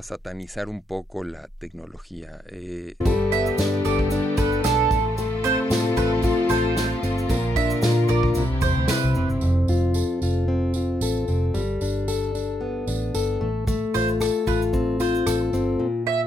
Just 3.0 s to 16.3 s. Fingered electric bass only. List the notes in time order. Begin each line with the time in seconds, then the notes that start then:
3.05 G1
3.58 G2
3.85 G1
4.38 G1
4.64 B1
4.91 A1
5.70 A2
5.97 A1
6.50 A1
7.03 G1
7.29 A#1
7.82 A#2
8.09 A#1
8.35 C2
8.50 C2
8.62 E2
8.77 D2
9.04 C2
9.15 F1
9.30 G1
9.42 F1
9.68 F1
10.21 F1
11.01 A1
11.28 F1
11.54 G1
11.81 G1
12.87 A1
13.14 G1
13.41 A1
13.95 A1
14.47 A1
15.27 A1
15.53 G1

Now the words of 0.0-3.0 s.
a satanizar un poco la tecnología. Eh,